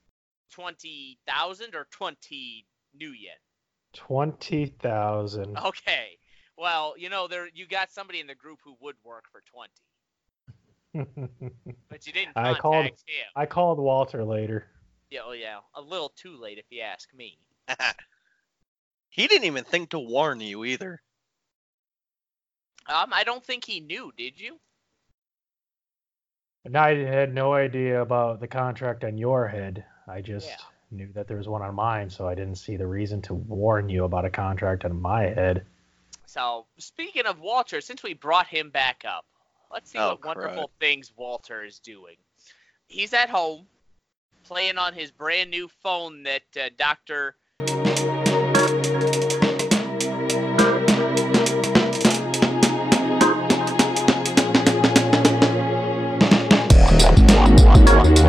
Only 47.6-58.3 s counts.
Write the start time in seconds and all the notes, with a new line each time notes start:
Already playing: C#3 F#3 D#4 A#4
47.68 closed hi-hat
47.85 snare
47.97 closed hi-hat
48.26 snare, closed hi-hat
48.55 D#4 F#4 A#4 C#5, snare, closed hi-hat
48.59 closed hi-hat
48.63 closed hi-hat
48.68 closed hi-hat
48.84 closed hi-hat
49.01 closed hi-hat
49.07 closed hi-hat
49.13 closed hi-hat
49.22 closed hi-hat
49.30 closed hi-hat
49.42 cross-stick, snare
49.59 cross-stick, closed hi-hat
49.71 C3 G3 E4 A#4, snare, closed hi-hat
50.01 closed hi-hat
50.30 closed hi-hat
50.58 E4 G4 A#4 C5, snare, closed hi-hat
50.88 snare, closed hi-hat
51.17 closed hi-hat
51.34 snare, closed hi-hat
51.46 closed hi-hat
51.64 cross-stick, closed hi-hat
51.75 cross-stick, snare
51.93 closed hi-hat
51.95 closed hi-hat
52.01 C3 F3 D#4 G#4, closed hi-hat
52.05 snare, closed hi-hat
52.11 closed hi-hat
52.14 closed hi-hat
52.34 closed hi-hat
52.42 snare
52.63 snare, closed hi-hat
52.92 snare, closed hi-hat
53.21 D#4 F4 G#4 C5, snare, closed hi-hat
53.50 snare, closed hi-hat
53.67 closed hi-hat
53.79 snare, closed hi-hat
53.96 closed hi-hat
54.08 snare
54.26 closed hi-hat
54.37 A#2 C#4, snare, closed hi-hat
54.55 snare
54.67 snare, closed hi-hat
54.84 snare
54.96 snare, closed hi-hat
55.13 snare
55.25 snare, closed hi-hat
55.42 snare
56.21 snare
56.31 snare
56.51 snare
56.70 D#1 D#3 A#3 C#4 F#4, kick, closed hi-hat, crash, tambourine
56.88 tambourine
56.99 closed hi-hat, tambourine
57.17 G#1, kick, tambourine
57.29 snare, closed hi-hat, tambourine
57.46 tambourine
57.58 kick, tambourine
57.75 kick, tambourine
57.87 D#4 F#4 A#4 C#5, closed hi-hat, tambourine
58.04 D#2, tambourine
58.16 closed hi-hat, tambourine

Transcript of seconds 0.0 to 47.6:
20,000 or 20 nuyen? Twenty thousand. Okay. Well, you know, there you got somebody in the group who would work for 20, but you didn't I contact called- him. I called Walter later. Yeah, oh yeah, a little too late if you ask me. he didn't even think to warn you either. Um, I don't think he knew, did you? And I had no idea about the contract on your head. I just Yeah. knew that there was one on mine, so I didn't see the reason to warn you about a contract on my head. So, speaking of Walter, since we brought him back up, let's see Oh, what wonderful things Walter is doing. He's at home, playing on his brand new phone that uh, Dr.